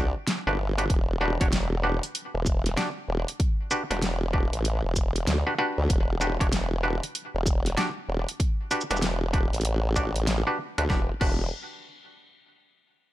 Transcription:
Already playing: C#2 D4 F#4 G4 D5
0.27 snare, closed hi-hat
0.47 G1 D4 F#4 G4 B4
0.78 D4 F#4 G4 B4, closed hi-hat
0.90 E1, kick, closed hi-hat
1.21 D4 F#4 G4 B4
1.41 E1 D4 F#4 G4 C#5, kick, closed hi-hat
1.53 snare, closed hi-hat
1.83 D4 F#4 G4 B4
2.03 closed hi-hat
2.15 closed hi-hat
2.35 E1
2.46 kick, closed hi-hat, shaker
2.66 snare, closed hi-hat
2.77 D4 F#4 G4 D5, snare, closed hi-hat
3.08 E1
3.28 closed hi-hat
3.40 kick, closed hi-hat
3.71 D4 F#4 G4 B4, shaker
3.90 E1 D4 F#4 G4 B4, snare, closed hi-hat
4.02 snare, closed hi-hat
4.33 D4 F#4 G4 B4, kick
4.53 A1, closed hi-hat
4.65 closed hi-hat
4.84 E1
4.96 kick, closed hi-hat, shaker
5.16 closed hi-hat
5.27 D2, snare, closed hi-hat
5.47 D4 F#4 G4 B4
5.59 D4 F#4 G4 B4
5.78 D2
5.90 E1, kick, closed hi-hat
6.21 D4 F#4 G4 B4, shaker
6.40 E1 D4 F#4 G4 C#5, kick, closed hi-hat
6.52 snare, closed hi-hat
6.83 D4 F#4 G4 B4
7.03 closed hi-hat
7.15 closed hi-hat
7.35 E1
7.46 kick, closed hi-hat, shaker
7.66 snare, closed hi-hat
7.77 D4 F#4 G4 D5, snare, closed hi-hat
8.09 E1
8.29 closed hi-hat
8.40 kick, closed hi-hat
8.71 D4 F#4 G4 B4, closed hi-hat, shaker
8.81 shaker
8.91 E1 D4 F#4 G4 B4, snare, closed hi-hat, shaker
8.97 shaker
9.02 snare, closed hi-hat
9.33 D4 F#4 G4 B4, kick, closed hi-hat
9.53 A1, closed hi-hat
9.61 closed hi-hat
9.65 closed hi-hat
9.96 D4 F#4 G4 D5, kick, closed hi-hat, shaker
10.16 closed hi-hat
10.27 snare, closed hi-hat
10.47 D4 F#4 G4 B4
10.78 D2 D4 F#4 G4 B4, closed hi-hat
10.90 E1 D4 F#4 G4 B4, kick, snare
11.21 E1 D4 F#4 G4 B4, kick, crash

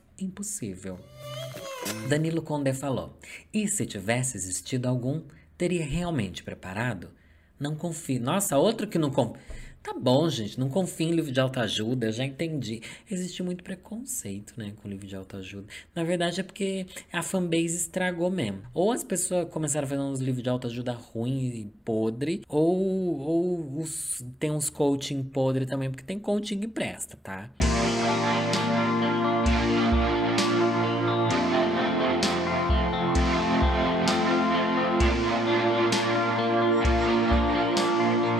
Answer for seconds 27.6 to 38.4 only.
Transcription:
Already playing: G3 A#3 E4
27.60 A#2 F3 A#3 D4 F4, kick, crash, ride
27.85 A#3
28.05 D4 F4
28.10 A#3
28.32 A#3
28.53 D4, snare, ride, tambourine
28.78 F4
29.02 A#3
29.24 D4
29.43 A#2 F3, kick, ride
29.48 A#3 D4 F4
29.70 A#3
29.92 D4, kick
30.15 A#3
30.38 D4, snare, ride, tambourine
30.61 F4
30.84 A#3
31.08 D4
31.29 F2 C3 F3 A3 C4 F4, ride
31.34 A3 C4 F4
31.54 A3
31.77 C4
32.00 A3
32.23 C4, snare, ride, tambourine
32.47 F4
32.69 A3, kick
32.93 C4
33.14 F2 C3 F3 A3 C4 F4, kick, ride
33.39 A3
33.62 C4, kick
33.85 A3
34.07 F3 A3 C4, snare, ride, tambourine
34.12 F4
34.31 F4
34.54 A3
34.77 C4
34.99 A#2 F3 A#3 D4, kick, ride
35.03 F4
35.24 A#3
35.45 D4 F4
35.50 A#3
35.69 A#3
35.91 D4 A#4, snare, ride, tambourine
36.15 F4
36.38 A#3
36.62 D4
36.81 A#2 F3, kick, ride
36.86 A#3 D4 F4
37.08 A#3
37.31 D4, kick
37.55 A#3
37.77 D4, snare, ride, tambourine
38.00 F4
38.23 A#3

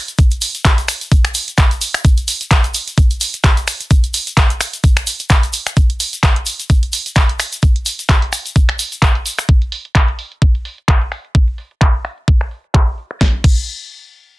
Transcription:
0.08 closed hi-hat, shaker
0.18 kick, closed hi-hat, shaker
0.31 closed hi-hat, shaker
0.41 open hi-hat, shaker
0.55 closed hi-hat, shaker
0.65 kick, clap, closed hi-hat, shaker
0.78 closed hi-hat, shaker
0.88 finger snap, open hi-hat, shaker
1.01 closed hi-hat, shaker
1.12 kick, closed hi-hat, shaker
1.25 finger snap, closed hi-hat, shaker
1.34 open hi-hat, shaker
1.48 closed hi-hat, shaker
1.58 kick, clap, closed hi-hat, shaker
1.71 closed hi-hat, shaker
1.81 open hi-hat, shaker
1.94 finger snap, closed hi-hat, shaker
2.05 kick, closed hi-hat, shaker
2.17 closed hi-hat, shaker
2.28 open hi-hat, shaker
2.41 closed hi-hat, shaker
2.51 kick, clap, closed hi-hat, shaker
2.64 closed hi-hat, shaker
2.74 open hi-hat, shaker
2.87 closed hi-hat, shaker
2.97 kick, closed hi-hat, shaker
3.10 closed hi-hat, shaker
3.21 open hi-hat, shaker
3.33 closed hi-hat, shaker
3.44 kick, clap, closed hi-hat, shaker
3.57 closed hi-hat, shaker
3.67 finger snap, open hi-hat, shaker
3.80 closed hi-hat, shaker
3.91 kick, closed hi-hat, shaker
4.04 closed hi-hat, shaker
4.14 open hi-hat, shaker
4.27 closed hi-hat, shaker
4.37 kick, clap, closed hi-hat, shaker
4.50 closed hi-hat, shaker
4.61 finger snap, open hi-hat, shaker
4.73 closed hi-hat, shaker
4.84 kick, closed hi-hat, shaker
4.96 finger snap, closed hi-hat, shaker
5.07 open hi-hat, shaker
5.19 closed hi-hat, shaker
5.30 kick, clap, closed hi-hat, shaker
5.43 closed hi-hat, shaker
5.53 open hi-hat, shaker
5.66 finger snap, closed hi-hat, shaker
5.77 kick, closed hi-hat, shaker
5.90 closed hi-hat
6.00 open hi-hat, shaker
6.13 closed hi-hat, shaker
6.23 kick, clap, closed hi-hat, shaker
6.36 closed hi-hat
6.46 open hi-hat, shaker
6.60 closed hi-hat, shaker
6.70 kick, closed hi-hat, shaker
6.83 closed hi-hat
6.93 open hi-hat, shaker
7.06 closed hi-hat, shaker
7.16 kick, clap, closed hi-hat, shaker
7.29 closed hi-hat
7.40 finger snap, open hi-hat, shaker
7.52 closed hi-hat, shaker
7.62 kick, closed hi-hat, shaker
7.76 closed hi-hat
7.86 open hi-hat, shaker
7.99 closed hi-hat, shaker
8.09 kick, clap, closed hi-hat, shaker
8.22 closed hi-hat
8.33 finger snap, open hi-hat, shaker
8.46 closed hi-hat, shaker
8.56 kick, closed hi-hat, shaker
8.69 finger snap, closed hi-hat
8.79 open hi-hat, shaker
8.92 closed hi-hat, shaker
9.02 kick, clap, closed hi-hat, shaker
9.15 closed hi-hat
9.26 open hi-hat, shaker
9.38 finger snap, closed hi-hat, shaker
9.49 kick, closed hi-hat
9.62 closed hi-hat
9.72 open hi-hat
9.85 closed hi-hat
9.95 kick, clap, closed hi-hat
10.08 closed hi-hat
10.19 open hi-hat
10.32 closed hi-hat
10.42 kick, closed hi-hat
10.55 closed hi-hat
10.65 open hi-hat
10.78 closed hi-hat
10.88 kick, clap
11.01 closed hi-hat
11.12 finger snap, open hi-hat
11.25 closed hi-hat
11.35 kick
11.48 closed hi-hat
11.58 open hi-hat
11.71 closed hi-hat
11.81 kick, clap
12.05 finger snap, open hi-hat
12.18 closed hi-hat
12.28 kick
12.41 finger snap, closed hi-hat
12.51 open hi-hat
12.64 closed hi-hat
12.74 kick, clap
12.98 open hi-hat
13.11 finger snap, closed hi-hat
13.21 kick, snare
13.44 kick, crash

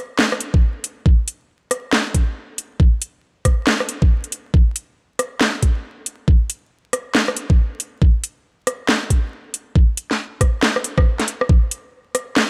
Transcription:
0.19 snare
0.32 cross-stick
0.41 closed hi-hat
0.54 kick
0.84 closed hi-hat
1.06 kick
1.28 closed hi-hat
1.71 cross-stick, closed hi-hat
1.93 snare
2.14 kick, closed hi-hat
2.58 closed hi-hat
2.80 kick
3.02 closed hi-hat
3.45 kick, cross-stick, closed hi-hat
3.67 snare
3.80 cross-stick
3.89 closed hi-hat
4.02 kick
4.24 closed hi-hat
4.32 closed hi-hat
4.54 kick
4.76 closed hi-hat
5.19 cross-stick, closed hi-hat
5.41 snare
5.63 kick, closed hi-hat
6.06 closed hi-hat
6.28 kick
6.50 closed hi-hat
6.93 cross-stick, closed hi-hat
7.15 snare
7.28 cross-stick
7.37 closed hi-hat
7.50 kick
7.80 closed hi-hat
8.02 kick
8.24 closed hi-hat
8.67 cross-stick, closed hi-hat
8.89 snare
9.10 kick, closed hi-hat
9.54 closed hi-hat
9.76 kick
9.97 closed hi-hat
10.11 snare
10.41 kick, cross-stick, closed hi-hat
10.63 snare
10.76 cross-stick
10.84 closed hi-hat
10.98 kick, cross-stick
11.20 snare, closed hi-hat
11.28 closed hi-hat
11.41 cross-stick
11.49 kick
11.71 closed hi-hat
12.15 cross-stick, closed hi-hat
12.36 snare

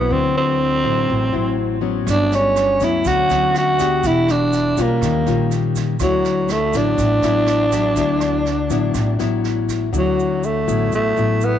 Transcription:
Already playing: F#3 B3 C4 E4
0.10 D2 D3 C4
0.37 C4
0.84 A1 F#3 C4 E4
1.08 A1 A2
1.32 A1 F#3 C4 E4
1.81 F#3 B3 C#4
2.06 G1 G2 D4, kick, cross-stick, snare, shaker
2.32 C#4, snare, shaker
2.56 cross-stick, snare, shaker
2.80 D2 F#3 B3 C#4 E4, kick, snare, shaker
3.04 D2 D3 F#4, kick, snare, shaker
3.30 D2 F#3 B3 C#4, snare, shaker
3.54 F#4, cross-stick, snare
3.79 B3 D4 G4, kick, snare, shaker
4.03 E1 E3 E4, kick, snare, shaker
4.28 D4, cross-stick, snare, shaker
4.53 snare, shaker
4.77 B1 G3 C#4 F4, kick, snare, shaker
4.82 A#3
5.02 D#2 D#3, kick, cross-stick, snare, shaker
5.26 A#1 G3 C#4 F4, snare, shaker
5.51 snare, shaker
5.75 kick, snare, shaker
6.00 D2 D3 F#3 B3 E4, kick, cross-stick, snare, shaker
6.24 snare, shaker
6.49 A3, cross-stick, snare, shaker
6.73 A1 F#3 B3 D4 E4, kick, snare, shaker
6.98 A1 A2, kick, snare, shaker
7.22 A1 F#3 B3 E4, snare, shaker
7.46 cross-stick, snare
7.71 F#3 B3 E4, kick, snare, shaker
7.96 D2 D3 F#3 B3 E4, kick, snare, shaker
8.20 cross-stick, snare, shaker
8.45 snare
8.70 A1 F#3 B3 E4, kick, snare, shaker
8.94 A1 A2, kick, cross-stick, snare, shaker
9.19 A1 F#3 B3 E4, snare, shaker
9.44 snare
9.69 kick, snare, shaker
9.93 D2 D3 F#3 B3 E4, shaker
9.98 F#3
10.20 shaker
10.43 A3, shaker
10.67 A1 F#3 B3 E4, shaker
10.92 A1 A2 A3, shaker
11.17 A1 F#3 B3 E4, shaker
11.41 B3, shaker

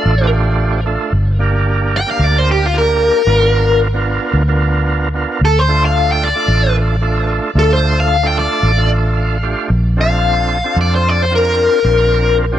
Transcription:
Already playing: A3 D4 F4 A4 D5
0.06 A1
0.20 A3 D4 F4 G4
0.86 A3 D4 F4 A4
1.13 G1
1.39 A#3 D4 G4 A#4
1.97 G5
2.07 A#3 D4 G4 A#4
2.11 F5
2.19 D2
2.24 D5
2.38 C5
2.51 G4
2.66 F4
2.73 A#3 D4 G4 A#4
2.78 A#4
3.26 G#1 B3 D4 F4 A#4
3.94 B3 D4 F4 A#4
4.34 D2
4.48 B3 D4 F4 A#4
5.14 B3 D4 F4 A#4
5.41 D2 A4
5.59 C5
5.68 A3 D4 F4 A4
5.85 F5
6.12 G5
6.24 D5
6.35 A3 D4 F4 A4
6.48 A1
7.01 A3 D4 F4 A4
7.55 D2 A3 D4 F4 A4
7.73 C5
8.00 F5
8.23 A3 D4 F4 A4
8.27 G5
8.39 D5
8.63 A1
8.77 A3 D4 F4 A4
9.17 F5
9.43 A3 D4 F4 G4
9.70 A#1
9.97 C4 D4 F4 A4
10.01 F5
10.64 C4 D4 F4 A4
10.76 F2
10.81 D5
10.95 C5
11.09 D5
11.22 C5
11.31 C4 D4 F4 A#4
11.35 A#4
11.84 A#1 C4 D4 F4 A#4
12.52 C4 D4 F4 G4

